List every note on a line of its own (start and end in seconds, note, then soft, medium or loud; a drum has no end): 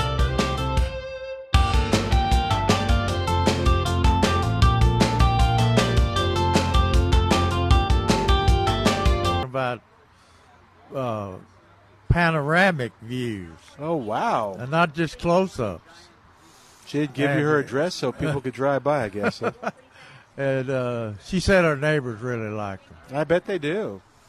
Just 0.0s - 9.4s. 0.00 0.16 C2 medium
0.00 0.28 G3 medium
0.00 0.29 C4 medium
0.00 0.28 E4 medium
0.00 0.19 A4 loud
0.00 0.26 C5 medium
0.00 0.18 D5 medium
0.19 0.35 C2 medium
0.19 0.37 G4 medium
0.19 1.31 C5 medium
0.19 kick medium
0.19 closed hi-hat medium
0.27 0.57 C4 soft
0.27 0.58 E4 soft
0.27 0.57 C5 medium
0.38 0.54 C2 medium
0.38 0.57 G4 medium
0.38 snare loud
0.38 closed hi-hat medium
0.57 0.74 C2 medium
0.57 0.77 C3 medium
0.57 0.77 G3 medium
0.57 0.77 C4 medium
0.57 0.78 E4 medium
0.57 0.77 A4 medium
0.57 0.78 C5 medium
0.57 closed hi-hat medium
0.77 kick medium
0.77 crash medium
1.53 1.70 G1 medium
1.53 1.71 F3 medium
1.53 3.07 G3 medium
1.53 1.72 A#3 medium
1.53 3.07 A#3 medium
1.53 3.07 D4 medium
1.53 1.73 D4 medium
1.53 4.60 F4 medium
1.53 1.73 G4 loud
1.53 1.74 A#4 medium
1.53 kick loud
1.53 crash loud
1.72 1.89 G1 medium
1.72 1.92 F3 medium
1.72 1.92 A#3 medium
1.72 1.93 D4 medium
1.72 2.12 A4 medium
1.72 1.93 A#4 medium
1.72 kick medium
1.72 closed hi-hat medium
1.92 2.09 G1 medium
1.92 2.31 G2 medium
1.92 2.31 D3 medium
1.92 2.29 F3 medium
1.92 2.30 A#3 medium
1.92 2.31 D4 medium
1.92 2.32 A#4 medium
1.92 snare loud
1.92 clap medium
1.92 closed hi-hat medium
2.12 2.28 G1 medium
2.12 2.31 G4 medium
2.12 2.50 G5 loud
2.12 kick medium
2.12 closed hi-hat medium
2.30 2.47 G1 loud
2.30 2.48 F3 medium
2.30 2.49 A#3 medium
2.30 2.51 D4 medium
2.30 2.50 F4 medium
2.30 2.51 A#4 medium
2.30 kick medium
2.30 closed hi-hat medium
2.49 2.67 G1 medium
2.49 2.79 F3 medium
2.49 2.78 D4 medium
2.49 2.70 A4 medium
2.49 2.76 A#4 medium
2.49 2.56 E5 loud
2.49 clap medium
2.49 closed hi-hat medium
2.69 2.86 G1 loud
2.69 2.89 G4 medium
2.69 3.08 D5 medium
2.69 snare loud
2.69 clap loud
2.69 closed hi-hat loud
2.78 3.05 F3 soft
2.78 3.07 A#3 medium
2.78 3.08 D4 medium
2.78 3.07 A#4 medium
2.89 3.09 G1 medium
2.89 3.08 F4 medium
2.89 kick medium
2.89 closed hi-hat medium
3.06 3.24 F1 loud
3.06 3.25 F3 medium
3.06 4.61 A3 medium
3.06 3.26 C4 medium
3.06 4.61 C4 medium
3.06 3.27 F4 medium
3.06 3.27 G4 loud
3.06 3.28 A4 medium
3.06 3.82 C5 medium
3.06 closed hi-hat medium
3.26 3.44 F1 loud
3.26 3.44 F3 medium
3.26 3.45 C4 medium
3.26 3.46 F4 medium
3.26 3.64 A4 medium
3.26 3.47 A4 medium
3.26 closed hi-hat medium
3.46 3.63 F1 medium
3.46 3.83 F3 medium
3.46 3.84 C4 medium
3.46 3.86 F4 medium
3.46 3.86 A4 medium
3.46 snare loud
3.46 clap medium
3.46 closed hi-hat medium
3.66 3.82 F1 loud
3.66 3.85 G4 medium
3.66 kick medium
3.66 closed hi-hat medium
3.84 4.01 F1 loud
3.84 4.02 F3 medium
3.84 4.04 C4 medium
3.84 4.04 F4 medium
3.84 4.05 F4 medium
3.84 4.06 A4 medium
3.84 closed hi-hat medium
4.03 4.20 F1 loud
4.03 4.33 F3 medium
4.03 4.34 C4 medium
4.03 4.33 F4 medium
4.03 4.23 A4 medium
4.03 4.31 A4 medium
4.03 kick medium
4.03 clap medium
4.03 closed hi-hat medium
4.23 4.40 F1 loud
4.23 4.43 G4 medium
4.23 snare loud
4.23 clap loud
4.23 closed hi-hat loud
4.32 4.62 C4 medium
4.32 4.63 F4 medium
4.32 4.62 A4 medium
4.42 4.59 A1 medium
4.42 4.62 F4 medium
4.42 closed hi-hat medium
4.61 4.78 A#1 loud
4.61 4.80 F3 medium
4.61 6.15 A#3 medium
4.61 4.81 A#3 medium
4.61 6.15 D4 medium
4.61 4.82 D4 medium
4.61 9.21 F4 medium
4.61 4.81 G4 loud
4.61 4.83 A#4 medium
4.61 kick loud
4.61 closed hi-hat medium
4.81 4.97 A#1 loud
4.81 5.00 F3 medium
4.81 5.00 A#3 medium
4.81 5.01 D4 medium
4.81 5.18 A4 medium
4.81 5.01 A#4 medium
4.81 kick medium
4.81 closed hi-hat medium
5.00 5.17 A#1 loud
5.00 5.39 A#2 medium
5.00 5.39 D3 medium
5.00 5.37 F3 medium
5.00 5.38 A#3 medium
5.00 5.39 D4 medium
5.00 5.40 A#4 medium
5.00 snare loud
5.00 clap medium
5.00 closed hi-hat medium
5.19 5.36 A#1 medium
5.19 5.39 G4 medium
5.19 5.58 G5 loud
5.19 kick loud
5.19 closed hi-hat medium
5.38 5.55 A#1 loud
5.38 5.57 F3 medium
5.38 5.58 A#3 medium
5.38 5.59 D4 medium
5.38 5.58 F4 medium
5.38 5.60 A#4 medium
5.38 kick medium
5.38 closed hi-hat medium
5.58 5.75 A#1 medium
5.58 5.87 F3 medium
5.58 5.88 A#3 medium
5.58 5.87 D4 medium
5.58 5.77 A4 medium
5.58 5.86 A#4 medium
5.58 5.79 E5 medium
5.58 clap medium
5.58 closed hi-hat medium
5.77 5.94 A#1 loud
5.77 5.97 G4 medium
5.77 6.14 D5 loud
5.77 snare loud
5.77 clap loud
5.77 closed hi-hat loud
5.87 6.15 F3 soft
5.87 6.17 A#3 soft
5.87 6.17 D4 medium
5.87 6.16 A#4 medium
5.97 6.17 G1 medium
5.97 6.16 F4 medium
5.97 kick medium
5.97 closed hi-hat medium
6.16 6.33 F1 loud
6.16 6.34 F3 medium
6.16 7.69 A3 medium
6.16 7.69 C4 medium
6.16 6.35 C4 medium
6.16 6.36 F4 medium
6.16 6.35 G4 loud
6.16 6.37 A4 medium
6.16 6.90 C5 medium
6.16 closed hi-hat medium
6.35 6.52 F1 medium
6.35 6.54 F3 medium
6.35 6.55 C4 medium
6.35 6.55 F4 medium
6.35 6.72 A4 medium
6.35 6.56 A4 medium
6.35 closed hi-hat medium
6.54 6.71 F1 medium
6.54 6.92 F3 medium
6.54 6.92 C4 medium
6.54 6.95 F4 medium
6.54 6.95 A4 medium
6.54 snare loud
6.54 clap medium
6.54 closed hi-hat medium
6.74 6.90 F1 medium
6.74 6.93 G4 medium
6.74 kick medium
6.74 closed hi-hat medium
6.92 7.10 F1 medium
6.92 7.11 F3 medium
6.92 7.12 C4 medium
6.92 7.12 F4 medium
6.92 7.13 F4 medium
6.92 7.14 A4 medium
6.92 kick medium
6.92 closed hi-hat medium
7.12 7.29 F1 loud
7.12 7.42 F3 medium
7.12 7.42 C4 medium
7.12 7.42 F4 medium
7.12 7.31 A4 medium
7.12 7.40 A4 medium
7.12 kick medium
7.12 clap medium
7.12 closed hi-hat medium
7.31 7.48 F1 loud
7.31 7.51 G4 medium
7.31 snare loud
7.31 clap loud
7.31 closed hi-hat medium
7.41 7.71 C4 medium
7.41 7.71 F4 medium
7.41 7.71 A4 medium
7.51 7.68 F1 medium
7.51 7.70 F4 medium
7.51 closed hi-hat medium
7.70 7.86 G1 medium
7.70 7.88 F3 medium
7.70 9.23 G3 medium
7.70 9.23 A#3 medium
7.70 7.89 A#3 medium
7.70 9.23 D4 medium
7.70 7.90 D4 medium
7.70 7.90 G4 loud
7.70 7.91 G4 medium
7.70 kick loud
7.70 closed hi-hat medium
7.89 8.06 G1 medium
7.89 8.08 F3 medium
7.89 8.09 A#3 medium
7.89 8.09 D4 medium
7.89 8.10 G4 medium
7.89 8.26 A4 medium
7.89 kick medium
7.89 closed hi-hat medium
8.09 8.25 G1 loud
8.09 8.47 G2 medium
8.09 8.48 D3 medium
8.09 8.47 F3 medium
8.09 8.47 A#3 medium
8.09 8.48 D4 medium
8.09 8.49 G4 medium
8.09 snare loud
8.09 clap loud
8.09 closed hi-hat medium
8.28 8.45 G1 medium
8.28 8.48 G4 medium
8.28 8.65 G5 loud
8.28 kick medium
8.28 closed hi-hat medium
8.47 8.64 G1 loud
8.47 8.65 F3 medium
8.47 8.66 A#3 medium
8.47 8.67 D4 medium
8.47 8.67 F4 medium
8.47 8.68 G4 medium
8.47 kick medium
8.47 closed hi-hat medium
8.66 8.83 G1 medium
8.66 8.96 F3 medium
8.66 8.96 A#3 medium
8.66 8.96 D4 medium
8.66 8.94 G4 medium
8.66 8.86 A4 medium
8.66 8.85 E5 medium
8.66 clap medium
8.66 closed hi-hat medium
8.86 9.02 G1 loud
8.86 9.06 G4 medium
8.86 9.24 D5 loud
8.86 snare loud
8.86 clap loud
8.86 closed hi-hat loud
8.95 9.23 F3 soft
8.95 9.25 A#3 soft
8.95 9.25 D4 medium
8.95 9.24 G4 medium
9.05 9.25 G1 loud
9.05 9.25 F4 medium
9.05 kick medium
9.05 closed hi-hat medium
9.24 9.41 F1 loud
9.24 9.42 F3 medium
9.24 9.43 A3 medium
9.24 9.43 C4 medium
9.24 9.43 F4 medium
9.24 9.43 G4 loud
9.24 9.43 A4 medium
9.24 9.43 C5 medium
9.24 closed hi-hat medium